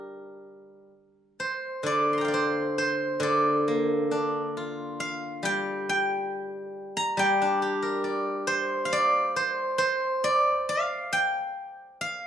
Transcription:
guzheng
Already playing: G3 D4 G4 A#4
1.40 C5
1.83 D3 D5
2.13 C6
2.18 G5 A#5
2.25 D5 F5
2.34 C5
2.78 C5
3.20 D3 D5
3.68 A#3
4.11 D4
4.57 F4
5.00 F5
5.43 G3 G5
5.89 G5
6.97 A#5
7.17 G3 G5
7.42 D4
7.62 G4
7.82 A#4
8.04 D5
8.47 C5
8.85 F5
8.93 D5
9.36 C5
9.78 C5
10.24 D5
10.69 F5
11.13 G5
12.01 F5

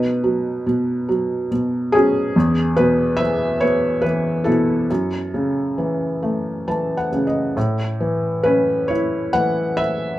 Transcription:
felt piano
Already playing: B2 D#4 B4
0.24 F#3
0.66 B2
1.09 F#3
1.51 B2
1.92 F#3 C#4 G#4
2.36 E2
2.77 B2 B4
3.17 E3 E5
3.61 B3 C#5
4.02 E3 B4
4.44 B2 E4 A4
4.90 F#2
5.34 C#3
5.78 E3
6.23 A3
6.68 E3 A5
6.97 F#5
7.12 C#3
7.27 D#5
7.57 A2
8.00 E3
8.43 C#4 B4
8.88 E4 C#5
9.33 E3 F#5
9.77 E5

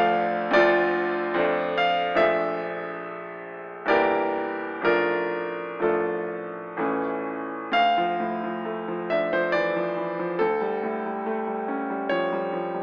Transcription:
grand piano
Already playing: D2 F3 A3 D4 A4 D5 F5
0.51 D2 F3 A3 D4 F4 A4 D5
1.34 F2 F3 A3 D4
1.78 F5
2.15 A#1 F3 A3 D4 E5
3.86 G1 E3 A#3 E4 A#4 D5
3.90 G4
4.81 A1 F3 A3 D4 A#4
4.86 F4
5.80 A1 F3 A3 D4 F4 A4
6.77 A1 E3 A3 C#4
7.72 D2 F5
7.98 F3
8.20 A2
8.44 F3
8.65 A3
8.88 F3
9.10 D4 E5
9.33 F3 C5
9.52 E3 D5
9.76 F3
9.97 E3
10.19 F3
10.39 D2 A4
10.61 G3
10.83 A2
11.06 G3
11.26 A3
11.48 G3
11.68 C#4
11.90 G3
12.09 F3 C#5
12.32 G3
12.53 F3
12.74 G3

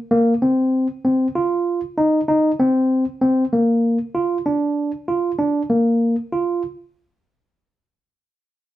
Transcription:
tine electric piano
0.11 A#3
0.42 C4
1.05 C4
1.35 F4
1.98 D#4
2.28 D#4
2.60 C4
3.22 C4
3.53 A#3
4.15 F4
4.46 D4
5.08 F4
5.39 D4
5.70 A#3
6.32 F4

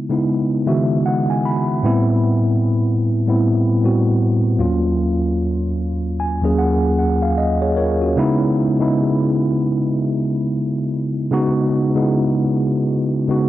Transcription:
tine electric piano
0.09 C#3 G#3 B3 D#4 E4
0.66 C#3 D#3 G#3 B3 F#4 E5
1.06 F#5
1.30 G#5
1.45 B5
1.83 A2 G3 B3 C4 E4
3.27 A2 G3 B3 C4 E4
3.82 A2 G3 B3 C4 F#4
4.58 D#2 F#3 A#3 C#4 F4
6.20 G#5
6.42 D#2 F#3 A#3 C#4 G#4
6.59 F#5
6.99 F#5
7.22 F5
7.38 D#5
7.61 G#4 C#5
7.77 F4 A#4 C#5
8.02 C#4 F#4
8.16 C#3 G#3 B3 D#4 E4
8.79 C#3 G#3 B3 D#4 E4
11.31 C#3 G#3 B3 D#4 F#4
11.95 C#3 G#3 B3 D#4 E4
13.28 C#3 G#3 B3 D#4 F#4

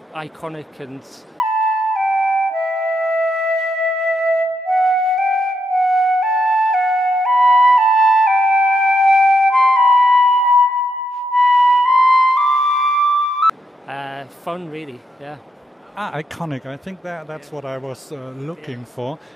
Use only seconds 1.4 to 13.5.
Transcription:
flute
1.43 A5
1.96 G5
2.52 E5
4.66 F#5
5.18 G5
5.70 F#5
6.23 A5
6.74 F#5
7.25 B5
7.78 A5
8.27 G5
9.52 C6
9.76 B5
11.31 B5
11.85 C6
12.37 D6
13.42 E6

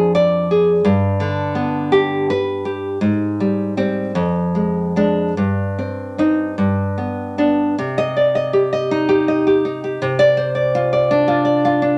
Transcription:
nylon-string guitar
Already playing: F2 F3 D4 G#4
0.15 D5
0.51 G#4
0.85 G2
1.20 D3
1.55 B3
1.92 G4
2.30 B4
2.65 G4
3.01 G#2
3.40 G3
3.77 G3 C4
4.15 F2
4.55 G#3
4.96 G#3 D4
5.37 G2
5.79 C4
6.18 C4 D#4
6.58 G2
6.98 B3
7.38 B3 D4
7.79 C3
7.98 D#5
8.17 D5
8.35 D#5
8.53 G4
8.73 D#5
8.91 D#4
9.09 G4
9.28 D#5
9.47 G4
9.65 D#4
9.84 G4
10.02 C3
10.19 D5
10.37 C5
10.55 D5
10.75 F4
10.93 D5
11.11 D4
11.28 F4
11.45 D5
11.65 F4
11.82 D4

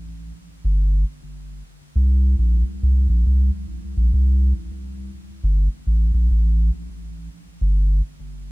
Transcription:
sub bass
0.65 G1
1.96 C2
2.39 A#1
2.83 C2
3.09 A#1
3.26 C2
3.97 A#1
4.13 C2
5.44 G1
5.87 A1
6.14 A#1
6.31 A1
7.61 G1

